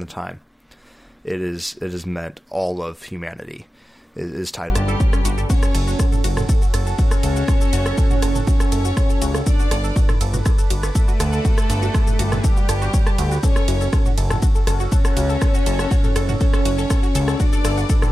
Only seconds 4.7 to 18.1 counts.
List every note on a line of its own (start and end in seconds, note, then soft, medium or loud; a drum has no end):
4.70 5.55 F#2 medium
4.70 5.55 C#3 medium
4.70 5.40 G3 loud
4.70 5.40 G4 loud
4.70 5.46 G4 medium
4.70 5.46 A4 medium
4.70 5.46 B4 medium
4.70 5.46 D5 medium
4.75 4.95 G1 loud
4.75 4.86 A5 medium
4.75 cross-stick medium
4.75 closed hi-hat loud
4.75 shaker medium
4.88 4.95 A4 loud
4.88 shaker soft
5.00 5.11 C#4 medium
5.00 kick loud
5.00 shaker medium
5.13 5.20 C#4 loud
5.13 cross-stick medium
5.13 shaker soft
5.25 5.45 G1 medium
5.25 5.32 F#4 loud
5.25 closed hi-hat loud
5.25 shaker medium
5.38 5.48 A4 medium
5.38 shaker soft
5.50 9.43 C#4 medium
5.50 6.15 C#4 loud
5.50 9.43 F#4 medium
5.50 5.54 F#4 medium
5.50 11.41 A4 medium
5.50 6.15 C#5 loud
5.50 kick loud
5.50 ride medium
5.50 shaker medium
5.63 5.67 A4 medium
5.63 cross-stick medium
5.63 shaker soft
5.75 5.95 F#1 loud
5.75 5.85 A4 medium
5.75 closed hi-hat loud
5.75 ride medium
5.75 shaker medium
5.87 5.91 F#4 medium
5.87 shaker soft
5.99 6.04 A4 medium
5.99 kick loud
5.99 cross-stick medium
5.99 ride medium
5.99 shaker medium
6.12 6.22 A4 medium
6.12 mid tom medium
6.12 shaker soft
6.24 6.44 F#1 medium
6.24 6.28 F#4 medium
6.24 closed hi-hat loud
6.24 ride medium
6.24 shaker medium
6.37 6.41 A4 medium
6.37 cross-stick medium
6.37 mid tom medium
6.37 shaker soft
6.49 6.59 A4 medium
6.49 kick loud
6.49 ride medium
6.49 shaker medium
6.62 6.66 F#4 medium
6.62 shaker soft
6.74 6.94 F#1 medium
6.74 6.78 A4 medium
6.74 cross-stick soft
6.74 closed hi-hat loud
6.74 ride medium
6.74 shaker medium
6.87 6.96 A4 medium
6.87 shaker soft
6.99 8.38 C#4 loud
6.99 7.03 F#4 medium
6.99 8.38 C#5 loud
6.99 kick loud
6.99 ride medium
6.99 shaker medium
7.11 7.15 A4 medium
7.11 cross-stick medium
7.11 shaker soft
7.23 7.43 C#2 loud
7.23 7.34 A4 medium
7.23 closed hi-hat loud
7.23 ride medium
7.23 shaker medium
7.36 7.40 F#4 medium
7.36 shaker soft
7.48 7.52 A4 medium
7.48 kick loud
7.48 cross-stick medium
7.48 ride medium
7.48 shaker medium
7.61 7.71 A4 medium
7.61 shaker soft
7.73 7.93 F#1 loud
7.73 7.77 F#4 medium
7.73 closed hi-hat loud
7.73 ride medium
7.73 shaker medium
7.86 7.90 A4 medium
7.86 cross-stick soft
7.86 shaker soft
7.98 8.08 A4 medium
7.98 kick loud
7.98 ride medium
7.98 shaker medium
8.11 8.14 F#4 medium
8.11 mid tom medium
8.11 shaker soft
8.22 8.42 F#1 medium
8.22 8.27 A4 medium
8.22 cross-stick medium
8.22 closed hi-hat loud
8.22 ride medium
8.22 shaker medium
8.35 8.45 A4 medium
8.35 mid tom medium
8.35 shaker soft
8.47 9.37 C#4 loud
8.47 8.52 F#4 medium
8.47 9.37 C#5 loud
8.47 kick loud
8.47 ride medium
8.47 shaker medium
8.60 8.64 A4 medium
8.60 cross-stick medium
8.60 shaker soft
8.72 8.92 F#1 medium
8.72 8.83 A4 medium
8.72 closed hi-hat loud
8.72 ride medium
8.72 shaker medium
8.85 8.89 F#4 medium
8.85 shaker soft
8.97 9.01 A4 medium
8.97 kick loud
8.97 cross-stick medium
8.97 ride medium
8.97 shaker medium
9.10 9.20 A4 medium
9.10 shaker medium
9.22 9.42 C#2 loud
9.22 9.26 F#4 medium
9.22 closed hi-hat loud
9.22 ride medium
9.22 shaker medium
9.35 9.38 A4 medium
9.35 cross-stick medium
9.35 shaker soft
9.46 10.11 D4 loud
9.46 9.57 A4 medium
9.46 13.39 B4 medium
9.46 13.39 D5 medium
9.46 10.11 D5 loud
9.46 kick loud
9.46 ride medium
9.46 shaker medium
9.59 9.63 F#4 medium
9.59 shaker soft
9.71 9.91 G1 loud
9.71 9.76 A4 medium
9.71 cross-stick medium
9.71 closed hi-hat loud
9.71 ride medium
9.71 shaker medium
9.84 9.94 A4 medium
9.84 shaker soft
9.96 10.00 F#4 medium
9.96 kick loud
9.96 ride medium
9.96 shaker medium
10.09 10.13 A4 medium
10.09 cross-stick soft
10.09 mid tom medium
10.09 shaker soft
10.21 10.41 G1 medium
10.21 10.31 A4 medium
10.21 closed hi-hat loud
10.21 ride medium
10.21 shaker medium
10.34 10.38 F#4 medium
10.34 mid tom medium
10.34 shaker soft
10.46 10.50 A4 medium
10.46 kick loud
10.46 cross-stick medium
10.46 ride medium
10.46 shaker medium
10.58 10.68 A4 medium
10.58 shaker soft
10.70 10.90 G1 medium
10.70 10.75 F#4 medium
10.70 closed hi-hat loud
10.70 ride medium
10.70 shaker medium
10.83 10.87 A4 medium
10.83 cross-stick soft
10.83 shaker soft
10.95 12.46 A3 loud
10.95 11.06 A4 medium
10.95 12.44 A4 loud
10.95 kick loud
10.95 ride medium
10.95 shaker medium
11.08 11.12 F#4 medium
11.08 shaker soft
11.20 11.40 D2 loud
11.20 11.24 A4 medium
11.20 cross-stick medium
11.20 closed hi-hat loud
11.20 ride medium
11.20 shaker medium
11.33 11.43 A4 medium
11.33 shaker soft
11.45 11.49 F#4 medium
11.45 13.41 G4 medium
11.45 kick loud
11.45 ride medium
11.45 shaker medium
11.58 11.62 A4 medium
11.58 cross-stick medium
11.58 shaker soft
11.70 11.90 G1 loud
11.70 11.80 A4 medium
11.70 closed hi-hat loud
11.70 ride medium
11.70 shaker medium
11.82 11.86 F#4 medium
11.82 shaker soft
11.94 11.99 A4 medium
11.94 kick loud
11.94 cross-stick medium
11.94 ride medium
11.94 shaker medium
12.07 12.17 A4 medium
12.07 mid tom medium
12.07 shaker soft
12.19 12.39 G1 medium
12.19 12.23 F#4 medium
12.19 closed hi-hat loud
12.19 ride medium
12.19 shaker medium
12.32 12.36 A4 medium
12.32 cross-stick medium
12.32 mid tom medium
12.32 shaker soft
12.44 13.34 G3 loud
12.44 13.34 G4 loud
12.44 12.55 A4 medium
12.44 kick loud
12.44 ride medium
12.44 shaker medium
12.57 12.61 F#4 medium
12.57 shaker soft
12.69 12.89 G1 medium
12.69 12.73 A4 medium
12.69 cross-stick medium
12.69 closed hi-hat loud
12.69 ride medium
12.69 shaker medium
12.82 12.91 F#4 loud
12.82 shaker soft
12.94 12.98 C#5 medium
12.94 kick loud
12.94 ride medium
12.94 shaker medium
13.06 13.10 A5 loud
13.06 cross-stick medium
13.06 shaker soft
13.18 13.38 D2 loud
13.18 13.23 F#4 medium
13.18 closed hi-hat loud
13.18 ride medium
13.18 shaker medium
13.31 13.38 F#4 medium
13.31 shaker soft
13.43 17.36 C#4 medium
13.43 14.08 C#4 loud
13.43 17.36 F#4 medium
13.43 13.47 A4 medium
13.43 17.36 A4 medium
13.43 14.08 C#5 loud
13.43 kick loud
13.43 ride medium
13.43 shaker medium
13.56 13.66 A4 medium
13.56 cross-stick medium
13.56 shaker soft
13.68 13.88 F#1 loud
13.68 13.72 F#4 medium
13.68 closed hi-hat loud
13.68 ride medium
13.68 shaker medium
13.81 13.85 A4 medium
13.81 shaker soft
13.93 14.03 A4 medium
13.93 kick loud
13.93 cross-stick medium
13.93 ride medium
13.93 shaker medium
14.06 14.10 F#4 medium
14.06 mid tom medium
14.06 shaker soft
14.18 14.38 F#1 medium
14.18 14.22 A4 medium
14.18 closed hi-hat loud
14.18 ride medium
14.18 shaker medium
14.30 14.40 A4 medium
14.30 cross-stick medium
14.30 mid tom medium
14.30 shaker soft
14.42 14.47 F#4 medium
14.42 kick loud
14.42 ride medium
14.42 shaker medium
14.55 14.59 A4 medium
14.55 shaker soft
14.67 14.87 F#1 medium
14.67 14.78 A4 medium
14.67 cross-stick medium
14.67 closed hi-hat loud
14.67 ride medium
14.67 shaker medium
14.80 14.84 F#4 medium
14.80 shaker soft
14.92 16.31 C#4 loud
14.92 14.96 A4 medium
14.92 16.31 C#5 loud
14.92 kick loud
14.92 ride medium
14.92 shaker medium
15.05 15.15 A4 medium
15.05 cross-stick medium
15.05 shaker soft
15.17 15.37 C#2 loud
15.17 15.21 F#4 medium
15.17 closed hi-hat loud
15.17 ride medium
15.17 shaker medium
15.30 15.34 A4 medium
15.30 shaker soft
15.41 15.52 A4 medium
15.41 kick loud
15.41 cross-stick medium
15.41 ride medium
15.41 shaker medium
15.54 15.58 F#4 medium
15.54 shaker soft
15.66 15.86 F#1 loud
15.66 15.71 A4 medium
15.66 closed hi-hat loud
15.66 ride medium
15.66 shaker medium
15.79 15.89 A4 medium
15.79 cross-stick medium
15.79 shaker soft
15.91 15.95 F#4 medium
15.91 kick loud
15.91 ride medium
15.91 shaker medium
16.04 16.08 A4 medium
16.04 mid tom medium
16.04 shaker soft
16.16 16.36 F#1 medium
16.16 16.26 A4 medium
16.16 cross-stick medium
16.16 closed hi-hat loud
16.16 ride medium
16.16 shaker medium
16.29 16.33 F#4 medium
16.29 mid tom medium
16.29 shaker soft
16.41 17.41 C#4 loud
16.41 16.45 A4 medium
16.41 17.40 C#5 loud
16.41 kick loud
16.41 ride medium
16.41 shaker medium
16.54 16.63 A4 medium
16.54 cross-stick medium
16.54 shaker soft
16.65 16.85 F#1 medium
16.65 16.70 F#4 medium
16.65 closed hi-hat loud
16.65 ride medium
16.65 shaker medium
16.78 16.82 A4 medium
16.78 shaker soft
16.90 17.01 A4 medium
16.90 kick loud
16.90 cross-stick medium
16.90 ride medium
16.90 shaker medium
17.03 17.07 F#4 medium
17.03 shaker soft
17.15 17.35 C#2 loud
17.15 17.19 A4 medium
17.15 closed hi-hat loud
17.15 ride medium
17.15 shaker medium
17.28 17.38 A4 medium
17.28 cross-stick medium
17.28 shaker soft
17.40 18.05 D4 loud
17.40 17.44 F#4 medium
17.40 18.12 G4 medium
17.40 18.12 A4 medium
17.40 18.12 B4 medium
17.40 18.05 D5 loud
17.40 18.12 D5 medium
17.40 kick loud
17.40 ride medium
17.40 shaker medium
17.53 17.57 A4 medium
17.53 shaker soft
17.65 17.85 G1 loud
17.65 17.75 A4 medium
17.65 cross-stick medium
17.65 closed hi-hat loud
17.65 ride medium
17.65 shaker medium
17.77 17.81 F#4 medium
17.77 shaker soft
17.89 17.94 A4 medium
17.89 kick loud
17.89 ride medium
17.89 shaker medium
18.02 18.12 A4 medium
18.02 cross-stick medium
18.02 mid tom medium
18.02 shaker soft